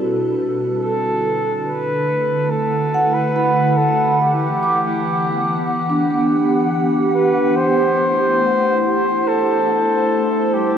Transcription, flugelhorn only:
0.81 A4
1.67 B4
2.50 A4
3.14 B4
3.77 A4
4.22 G4
7.15 B4
7.56 C5
9.28 A4
10.54 G4

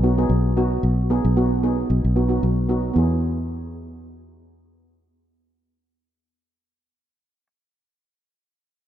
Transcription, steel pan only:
0.03 B3 D#4 F#4
0.18 B3 D#4 G#4
0.57 B3 D#4 F#4
1.10 B3 D#4 G#4
1.37 B3 D#4 F#4
1.63 B3 D#4 G#4
2.16 B3 D#4 F#4
2.29 B3 D#4 F#4
2.69 B3 D#4 F#4
2.94 B3 E4
2.98 G#4

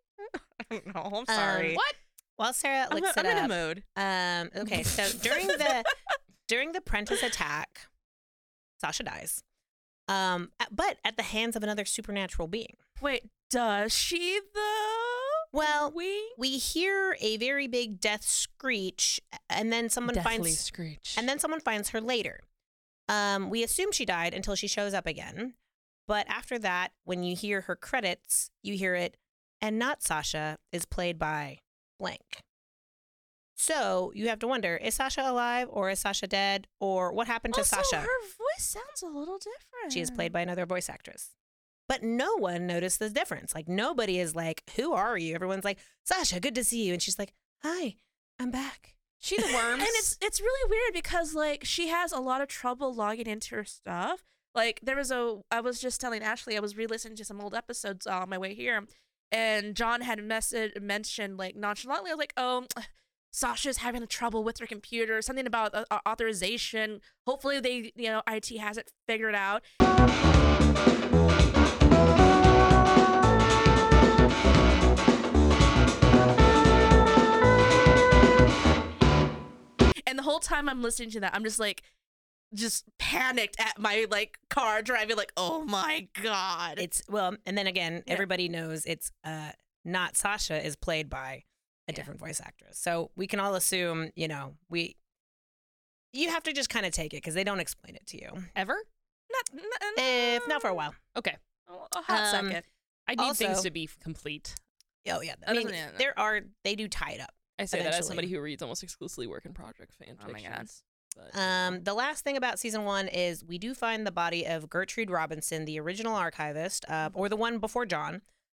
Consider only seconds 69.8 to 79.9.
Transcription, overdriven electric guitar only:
69.82 muted overdriven electric guitar stroke
69.98 muted overdriven electric guitar stroke
70.08 D4 E4 A4 C#5
70.23 D4 E4 A4 C#5
70.33 D4 F#4 B4 D5
70.59 muted overdriven electric guitar stroke
70.75 D4 F#4 B4 D5
70.87 muted overdriven electric guitar stroke
71.02 muted overdriven electric guitar stroke
71.29 D4 F#4 B4 D5
71.38 muted overdriven electric guitar stroke
71.55 D4 F#4 B4 D5
71.65 muted overdriven electric guitar stroke
71.81 muted overdriven electric guitar stroke
71.91 muted overdriven electric guitar stroke
72.07 muted overdriven electric guitar stroke
72.17 D4 F#4 B4 D5
72.33 muted overdriven electric guitar stroke
72.43 D4 E4 A4 C#5
72.69 muted overdriven electric guitar stroke
72.85 D4 E4 A4 D5
72.97 muted overdriven electric guitar stroke
73.13 muted overdriven electric guitar stroke
73.40 D4 E4 A4 C#5
73.50 D4 E4 A4 C#5
73.77 muted overdriven electric guitar stroke
73.92 D4 E4 A4 D5
74.03 muted overdriven electric guitar stroke
74.20 muted overdriven electric guitar stroke
74.31 D4 E4 A4 C#5
74.46 D4 E4 A4 C#5
74.56 D4 E4 A4 C#5
74.83 muted overdriven electric guitar stroke
74.98 D4 E4 A4 C#5
75.08 muted overdriven electric guitar stroke
75.24 muted overdriven electric guitar stroke
75.51 D4 E4 A4 C#5
75.61 D4 E4 A4 C#5
75.87 muted overdriven electric guitar stroke
76.02 D4 E4 A4 C#5
76.14 muted overdriven electric guitar stroke
76.29 muted overdriven electric guitar stroke
76.38 D4 E4 A4 C#5
76.54 muted overdriven electric guitar stroke
76.64 D4 E4 A4 C#5
76.91 muted overdriven electric guitar stroke
77.07 D4 E4 A4 D5
77.16 muted overdriven electric guitar stroke
77.33 muted overdriven electric guitar stroke
77.59 D4 E4 A4 C#5
77.69 D4 E4 A4 C#5
77.96 muted overdriven electric guitar stroke
78.11 D4 E4 A4 D5
78.22 muted overdriven electric guitar stroke
78.38 muted overdriven electric guitar stroke
78.47 D4 E4 A4 C#5
78.64 D4 E4 A4 C#5
79.01 A3 D4 F#4 B4
79.80 A3 D4 F#4 B4

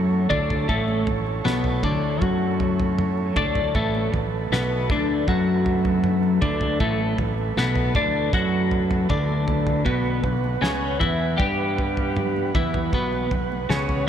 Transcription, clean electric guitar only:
Already playing: F#3 F#4
0.29 D3 D4
0.68 A2 A3
1.07 A2
1.45 B2 B3
1.84 D3 D4
2.21 F#3 F#4
3.37 D3 D4
3.76 A2 A3
4.13 A2
4.53 B2 B3
4.91 D3 D4
5.28 F#3 F#4
6.41 D3 D4
6.80 A2 A3
7.19 A2
7.58 B2 B3
7.95 D3 D4
8.33 F#3 F#4
9.09 D3 D4
9.85 B2 B3
10.24 B2
10.61 C#3 C#4
10.99 E3 E4
11.37 G3 G4
12.55 E3 E4
12.93 B2 B3
13.32 B2
13.70 C#3 C#4

